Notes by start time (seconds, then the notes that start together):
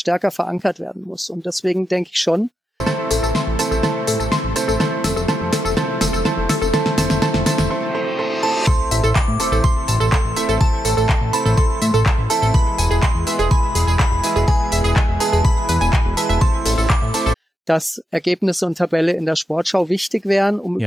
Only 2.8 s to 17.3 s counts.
Already playing: C3 E3 A3 E4 A4
2.86 A3 C4 E4 A4 C5 A5, snare, tambourine
3.11 A1 A4, open hi-hat, tambourine
3.23 A1 A4, tambourine
3.35 C6, snare, tambourine
3.47 A1
3.59 A3 C4 E4 A4 C5 A5, open hi-hat, tambourine
3.71 A1 A4, tambourine
3.83 A3 C4 E4 A4 C5 A5, snare, tambourine
4.07 A2 A4, open hi-hat, tambourine
4.20 A1 A4, tambourine
4.32 C6, snare, tambourine
4.44 A1
4.56 A3 C4 E4 A4 C5 A5, open hi-hat, tambourine
4.68 A1 A4, tambourine
4.80 C3 F3 A3 C4 E4 A4 C5 A5, snare, tambourine
5.04 F1 A4, snare, open hi-hat, tambourine
5.16 F1 A4, tambourine
5.28 A3 C4 E4 A4 C5 A5, snare, tambourine
5.41 F2
5.53 A4, snare, open hi-hat, tambourine
5.65 F1 A4, tambourine
5.77 A3 C4 E4 A4 C5 A5, snare, tambourine
6.01 F1 A4, snare, open hi-hat, tambourine
6.13 F1 A4, tambourine
6.25 A3 C4 E4 A4 C5 A5, snare, tambourine
6.37 F1
6.49 A4, snare, open hi-hat, tambourine
6.62 F1 A4, tambourine
6.74 A3 C4 E4 A4 C5 A5, snare, tambourine
6.86 snare
6.98 F1 A3 C4 E4 A4 C5 A5, snare, open hi-hat, tambourine
7.10 F1, snare, tambourine
7.22 A3 C4 E4 A4 C5 A5, snare, tambourine
7.34 F1, snare
7.46 A3 C4 E4 A4 C5 A5, snare, open hi-hat, tambourine
7.58 F1, snare, tambourine
7.70 A3 C4 E4 A4 C5, reverse cymbal
7.95 A3 C4 E4 A4 C5
8.19 A3 C4 E4 A4 C5
8.43 A3 C4 E4 A4 C5 A5
8.67 C3 E3 A3 C4 E4 A4 C5 C6, kick, tambourine, sub drop
8.91 A1 E5, open hi-hat, tambourine
9.04 A1 A4, tambourine
9.15 A5 D6, kick, clap, tambourine
9.28 A2
9.40 A3 C4 E4 A4 C5, open hi-hat, tambourine
9.52 A1 A4, tambourine
9.64 C6, kick, tambourine
9.88 A1 A5, open hi-hat, tambourine
10.00 A1 A4, tambourine
10.12 A4 C6, kick, clap, tambourine
10.24 A1
10.36 A3 C4 E4 A4 E5, open hi-hat, tambourine
10.49 A1 A4, tambourine
10.60 A3 C4 E4 A4 C5 A5, kick, tambourine
10.85 A1 A4, open hi-hat, tambourine
10.97 A1 A4, tambourine
11.09 C6, kick, clap, tambourine
11.21 A1
11.33 A3 C4 E4 A4 C5 A5 B5, open hi-hat, tambourine
11.45 A1 A4, tambourine
11.57 A4 C6, kick, tambourine
11.82 A2 E5, open hi-hat, tambourine
11.94 A1 A4, tambourine
12.06 A5, kick, clap, tambourine
12.18 A1
12.30 A3 C4 E4 A4 E5 A5, open hi-hat, tambourine
12.42 A1 A4, tambourine
12.54 B2 G#3 B3 E4 G#4 B4 B5, kick, tambourine
12.78 E1 G#5, open hi-hat, tambourine
12.91 E1 G#4, tambourine
13.02 G#4 C6, kick, clap, tambourine
13.15 E2
13.27 G#3 B3 E4 G#4 B4 E5, open hi-hat, tambourine
13.39 E1 G#4, tambourine
13.51 G#5 B5, kick, tambourine
13.75 E1 G#4, open hi-hat, tambourine
13.87 E1 G#4, tambourine
13.99 B5, kick, clap, tambourine
14.12 E1
14.24 G#3 B3 E4 G#4 E5 G#5, open hi-hat, tambourine
14.36 E1 G#4, tambourine
14.48 G#3 B3 E4 G#4 B4 G#5, kick, tambourine
14.72 E1 E5, open hi-hat, tambourine
14.84 E1 G#4, tambourine
14.96 G#5, kick, clap
15.08 E1
15.20 G#3 B3 E4 G#4 B4 A5, open hi-hat, tambourine
15.33 E1 G#4, tambourine
15.45 B5, kick, tambourine
15.69 E2 B4, open hi-hat, tambourine
15.81 E1 G#5, tambourine
15.93 G#5, kick, clap, tambourine
16.05 E1
16.17 G#3 B3 E4 G#4 B4 E5 A5, open hi-hat, tambourine
16.29 E1 E5, tambourine
16.41 C3 A3 C4 A4 C5 A5 C6, kick, tambourine
16.66 A1 A4, open hi-hat, ride, tambourine
16.78 A1 A4, tambourine
16.90 C6 D6, kick, clap, tambourine
17.02 A2
17.14 A3 C4 E4 A4 C5 A5, open hi-hat, ride, tambourine
17.26 A1 A4, tambourine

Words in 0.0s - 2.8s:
stärker verankert werden muss. Und deswegen denke ich schon,